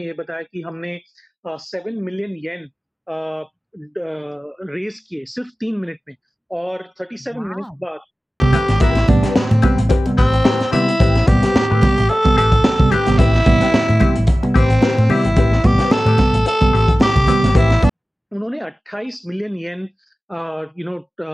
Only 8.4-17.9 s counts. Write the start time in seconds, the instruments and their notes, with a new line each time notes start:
Already playing: tenor saxophone G4
8.41 fingered electric bass C2, tine electric piano C3 G3 B3, muted hollow-body jazz guitar stroke, kick, muted conga
8.53 hollow-body jazz guitar C4 G4 B4, closed hi-hat, high conga, low conga
8.68 fingered electric bass G#1, tine electric piano A2, muted hollow-body jazz guitar stroke, snare, closed hi-hat
8.80 fingered electric bass A1, tine electric piano A2, hollow-body jazz guitar C4 G4 B4, tenor saxophone E4, kick, closed hi-hat, muted conga
8.95 muted hollow-body jazz guitar stroke, snare, closed hi-hat, muted conga
9.08 fingered electric bass A1, tine electric piano C3 G3 B3, tenor saxophone D4, muted hollow-body jazz guitar stroke, kick, closed hi-hat, high conga
9.23 tine electric piano G3 B3, hollow-body jazz guitar C4 G4 B4, snare, closed hi-hat
9.35 tine electric piano A2, tenor saxophone C4, muted hollow-body jazz guitar stroke, muted fingered electric bass stroke, snare, muted conga, high conga
9.51 fingered electric bass A2, closed hi-hat, muted conga, low conga
9.62 tine electric piano C3 G3 B3, hollow-body jazz guitar C4 G4 B4, kick, closed hi-hat, high conga, low conga
9.78 fingered electric bass A1, tine electric piano G3 B3, muted hollow-body jazz guitar stroke, closed hi-hat
9.89 hollow-body jazz guitar C4 G4 B4, kick, closed hi-hat, muted conga
10.06 tine electric piano C3 G3 B3, muted hollow-body jazz guitar stroke, closed hi-hat, muted conga
10.17 fingered electric bass A1, hollow-body jazz guitar C4 G4 B4, tenor saxophone C4, kick, closed hi-hat
10.33 tine electric piano A2, muted hollow-body jazz guitar stroke, closed hi-hat
10.45 tine electric piano A2, hollow-body jazz guitar C4 G4 B4, snare, muted conga, high conga
10.60 muted hollow-body jazz guitar stroke, snare, closed hi-hat
10.71 tine electric piano C3 G3 B3, hollow-body jazz guitar C4 G4 B4, tenor saxophone E4, closed hi-hat, high conga, low conga
10.88 muted hollow-body jazz guitar stroke, closed hi-hat
11.00 fingered electric bass A1, tine electric piano A2, hollow-body jazz guitar C4 G4 B4, kick, closed hi-hat, muted conga
11.15 muted hollow-body jazz guitar stroke, snare, closed hi-hat, muted conga
11.27 fingered electric bass A1, tine electric piano C3 G3 B3, tenor saxophone G4, muted hollow-body jazz guitar stroke, kick, closed hi-hat, high conga
11.43 tine electric piano G3 B3, hollow-body jazz guitar C4 G4 B4, snare, closed hi-hat
11.54 tine electric piano A2, muted fingered electric bass stroke, muted hollow-body jazz guitar stroke, snare, muted conga, high conga
11.70 fingered electric bass A2, hollow-body jazz guitar C4 G4 B4, closed hi-hat, muted conga, low conga
11.81 tine electric piano C3 G3 B3, muted hollow-body jazz guitar stroke, kick, snare, closed hi-hat, high conga, low conga
11.97 fingered electric bass A1, tine electric piano G3 B3, muted hollow-body jazz guitar stroke, closed hi-hat
12.09 tenor saxophone A4, muted hollow-body jazz guitar stroke, closed hi-hat
12.24 tine electric piano C3 G3 B3, kick, closed hi-hat
12.37 fingered electric bass A1, hollow-body jazz guitar C4 G4 B4, tenor saxophone A4, closed hi-hat
12.52 tine electric piano A2, muted hollow-body jazz guitar stroke, kick, closed hi-hat
12.64 muted fingered electric bass stroke, muted hollow-body jazz guitar stroke, snare, muted conga, high conga
12.79 fingered electric bass C2, tine electric piano C3 G3 B3, muted hollow-body jazz guitar stroke, kick, closed hi-hat
12.91 tine electric piano A2, hollow-body jazz guitar C4 G4 B4, tenor saxophone G4, closed hi-hat, high conga, low conga
13.06 fingered electric bass G#1, tine electric piano C3 G3 B3, muted hollow-body jazz guitar stroke, snare, closed hi-hat
13.18 fingered electric bass A1, tine electric piano A2, hollow-body jazz guitar C4 G4 B4, tenor saxophone E4, kick, closed hi-hat, muted conga
13.35 muted hollow-body jazz guitar stroke, snare, muted conga
13.46 fingered electric bass A1, tine electric piano C3 G3 B3, muted hollow-body jazz guitar stroke, kick, closed hi-hat, high conga
13.61 tine electric piano G3 B3, hollow-body jazz guitar C4 G4 B4, snare, closed hi-hat
13.73 tine electric piano A2, muted hollow-body jazz guitar stroke, muted fingered electric bass stroke, snare, muted conga, high conga
13.88 fingered electric bass A2, closed hi-hat, muted conga, low conga
14.00 tine electric piano C3 G3 B3, hollow-body jazz guitar C4 G4 B4, kick, closed hi-hat, high conga, low conga
14.15 fingered electric bass A1, tine electric piano G3 B3, muted hollow-body jazz guitar stroke, closed hi-hat
14.27 kick, closed hi-hat, muted conga
14.43 tine electric piano C3 G3 B3, muted hollow-body jazz guitar stroke, closed hi-hat, muted conga
14.54 fingered electric bass A1, hollow-body jazz guitar C4 G4 B4, tenor saxophone C4, kick, closed hi-hat
14.70 tine electric piano A2, muted hollow-body jazz guitar stroke, closed hi-hat
14.81 tine electric piano A2, hollow-body jazz guitar C4 G4 B4, snare, muted conga, high conga
14.97 fingered electric bass A2, muted hollow-body jazz guitar stroke, closed hi-hat, muted conga
15.09 tine electric piano C3 G3 B3, hollow-body jazz guitar C4 G4 B4, tenor saxophone E4, open hi-hat, high conga, low conga
15.24 fingered electric bass G#1, tine electric piano G3 B3, muted hollow-body jazz guitar stroke, closed hi-hat
15.36 fingered electric bass A1, tine electric piano A2, hollow-body jazz guitar C4 G4 B4, kick, closed hi-hat, muted conga
15.52 muted hollow-body jazz guitar stroke, snare
15.64 fingered electric bass A1, tine electric piano C3 G3 B3, tenor saxophone G4, muted hollow-body jazz guitar stroke, kick, closed hi-hat, high conga
15.79 tine electric piano G3 B3, hollow-body jazz guitar C4 G4 B4, snare, closed hi-hat
15.91 tine electric piano A2, tenor saxophone A4, muted fingered electric bass stroke, muted hollow-body jazz guitar stroke, snare, high conga
16.06 fingered electric bass A2, hollow-body jazz guitar C4 G4 B4, closed hi-hat, muted conga, low conga
16.18 tine electric piano C3 G3 B3, muted hollow-body jazz guitar stroke, kick, snare, closed hi-hat, high conga, low conga
16.33 fingered electric bass A1, tine electric piano G3 B3, muted hollow-body jazz guitar stroke, closed hi-hat
16.46 tenor saxophone A4, muted hollow-body jazz guitar stroke, closed hi-hat
16.61 tine electric piano C3 G3 B3, kick, closed hi-hat, muted conga
16.73 fingered electric bass A1, hollow-body jazz guitar C4 G4 B4, closed hi-hat
16.88 tine electric piano A2, muted hollow-body jazz guitar stroke, kick, closed hi-hat
17.00 tine electric piano A2, tenor saxophone G4, muted fingered electric bass stroke, muted hollow-body jazz guitar stroke, snare, muted conga, high conga
17.15 fingered electric bass C2, muted hollow-body jazz guitar stroke, kick, closed hi-hat, muted conga
17.27 tine electric piano C3 G3 B3, hollow-body jazz guitar C4 G4 B4, closed hi-hat, high conga, low conga
17.43 fingered electric bass G#1, tine electric piano G3 B3, muted hollow-body jazz guitar stroke, snare, closed hi-hat
17.55 fingered electric bass A1, tine electric piano A2, hollow-body jazz guitar C4 G4 B4, tenor saxophone E4, kick, closed hi-hat
17.70 muted hollow-body jazz guitar stroke, snare, closed hi-hat, muted conga
17.82 fingered electric bass A1, tine electric piano C3 G3 B3, tenor saxophone D4, muted hollow-body jazz guitar stroke, kick, closed hi-hat, high conga